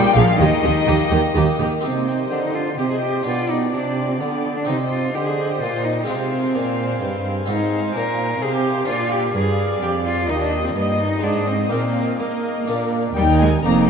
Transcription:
Already playing: harpsichord A#2 A#3 D4 G#4, cello G3, violin section G5
0.15 double bass section A#1, cello section A#2, harpsichord A#2, cello F3, viola section G#4, violin section F5
0.39 double bass section D#2, cello section D#3, harpsichord D#3, cello D#3, viola section G4, violin section D#5
0.63 double bass section D#2, cello section D#3, harpsichord D#3, viola section G4
0.87 double bass section D#2, cello section D#3, harpsichord D#3 A#3 D#4 G4, viola section G4
1.11 double bass section D#2, harpsichord D#3, cello section D#3, viola section G4
1.36 double bass section D#2, cello section D#3, harpsichord D#3 A#3 D#4 G4, viola section G4
1.60 double bass section D#2, harpsichord D#3, cello section D#3, viola section G4
1.80 harpsichord C4 D#4 G4, cello C4, viola section C5, violin section D#5
1.85 harpsichord C3, cello section C3, violin section G5
1.96 cello A#3
2.08 cello C4
2.31 harpsichord D3, cello section D3, cello D4
2.43 cello D#4
2.55 cello F4
2.78 harpsichord C3, cello section C3, cello G4, viola section C5, violin section D#5 G5
2.91 cello G#4
3.02 cello G4
3.23 cello section B2, harpsichord B2 D4 G4, cello F4, viola section D5, violin section D5 G5
3.50 cello D#4
3.73 cello section C3, harpsichord C3, cello D4, viola section D5, violin section D5 G5
4.09 cello C4
4.20 cello section D3, harpsichord D3, cello B3, viola section D5, violin section D5 G5
4.56 cello D4
4.65 harpsichord C3 C4 G4, cello section C3, cello D#4, viola section C5, violin section D#5 G5
4.91 cello F4
5.14 cello section D3, harpsichord D3, cello G4, viola section C5, violin section D#5 G5
5.26 cello G#4
5.51 cello G4
5.62 cello section A#2, harpsichord A#2, cello F4
5.85 cello D#4
6.04 harpsichord G#3 C4 F4
6.08 harpsichord C3, cello section C3, cello C4, viola section C5, violin section F5 G#5
6.55 harpsichord A#2, cello section A#2
7.02 harpsichord G2, cello section G2
7.46 cello section G#2, harpsichord G#2 C4 F4, cello D#4, viola section C5, violin section F5 G#5
7.95 cello section A#2, harpsichord A#2, cello A#4
8.41 cello section C3, harpsichord C3, cello G#4, viola section C5, violin section F5 G#5
8.53 cello G4
8.85 harpsichord A#2 D4 F4, cello section A#2, cello F4, viola section D5, violin section F5 G#5
9.12 cello G4
9.34 cello section G2, harpsichord G2, cello G#4, viola section D5, violin section F5 G#5
9.82 cello section F2, harpsichord F2, cello G4
10.06 cello F4
10.27 cello section D#2, harpsichord D#2 D#4, cello D#4, violin section D#5 G5, viola section D#5
10.40 cello D4
10.64 cello C4
10.75 cello section G2, harpsichord G2, cello A#3, violin section D#5 G5, viola section D#5
11.00 cello D#4
11.19 harpsichord G#3 D#4
11.23 cello section G#2, harpsichord G#2, cello D4, violin section D#5 G#5, viola section D#5
11.47 cello C4, violin section G5
11.69 cello section A#2, harpsichord A#2 A#3 D#4, cello C4, viola section A#4, violin section D#5 F5
12.20 harpsichord A#3, cello section A#3, cello A#3, viola section A#4, violin section D#5 F5
12.66 cello section A#2, harpsichord A#2 A#3 D4, viola section A#4, violin section D5 F5
13.16 cello section D#2, harpsichord D#2, double bass section D#2, cello G3, viola section D#4, violin section A#4 G5
13.41 cello G#3, violin section G#5
13.64 double bass section F1, cello section F2, harpsichord F2 A#3 D#4, cello A#3, viola section D#4, violin section A#4 A#5

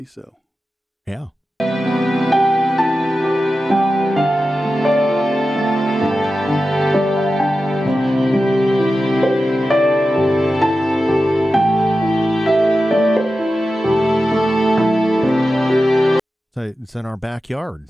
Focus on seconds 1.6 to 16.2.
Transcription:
Already playing: grand piano C3 G3 B3 E5, string section C3 E3 G4 B4
1.86 grand piano B3
2.31 grand piano G4 G5
2.78 grand piano E4 A5
3.24 grand piano G4
3.70 grand piano G3 G5
4.16 grand piano D3 F5, string section D3 F4 A4
4.63 grand piano A3
4.85 grand piano D5
5.08 grand piano F4
5.56 grand piano A3
6.01 grand piano G2, string section B3 G4
6.47 grand piano D3
6.94 grand piano G3 D5
7.17 grand piano F5
7.40 grand piano D3 G5
7.85 fingered electric bass C2, grand piano C3, string section D3 C4 E4 G4
8.33 grand piano G3
8.79 grand piano E4
9.23 grand piano G4 C5
9.70 grand piano E4 D5, string section A4
10.16 fingered electric bass G1, grand piano G4
10.61 grand piano E4 A5
11.08 fingered electric bass G1, grand piano G4
11.54 fingered electric bass A1, grand piano A3 G5, string section A3 E4 G4
12.02 grand piano E4
12.46 grand piano G4 E5
12.91 grand piano A3 D5
13.17 grand piano C5
13.39 grand piano E4, string section A4
13.84 fingered electric bass E1, grand piano G4
14.32 grand piano A3
14.77 fingered electric bass B1, grand piano E4
15.23 fingered electric bass C2, string section E3 D4 G4, grand piano C4
15.70 grand piano G4
16.15 grand piano C5

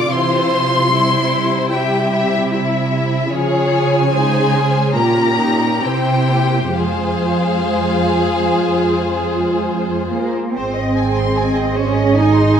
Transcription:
Already playing: viola section D3 F4, violin section F4 D5 D6
0.11 cello section C3, viola section E3 E4, violin section C5 C6
0.52 viola section F3
0.92 viola section G3 E4, violin section E4 C5
1.33 viola section G3
1.70 violin section E4 E5 G5, viola section G4
2.11 violin section E5
2.50 viola section E4, violin section E5
2.91 viola section E4
3.30 cello section C#3, viola section F3 F4, violin section G#4 C#5
3.71 viola section F3, violin section G#5
4.14 viola section G#3 D#4, violin section G#4 C5
4.55 viola section C#4
4.95 cello section A#2, viola section C#4 F4, violin section G4 A#4 A#5
5.40 viola section D#4
5.82 cello section C3, viola section C4 E4, violin section G4 C5 G5
6.29 viola section A#3
6.75 cello section F2, viola section G#3 F4, violin section G#4 C5 F5
10.12 cello section A#3
10.56 double bass section G#1, cello section C4, viola section G#4, violin section C5 D#5
10.78 violin section D#5
10.97 violin section G#5
11.18 violin section C6
11.36 violin section G#5
11.55 violin section D#5
11.75 cello section C#4, violin section C5
11.96 violin section D#5
12.16 cello section D#4, violin section G#5
12.34 violin section C6
12.55 violin section G#5

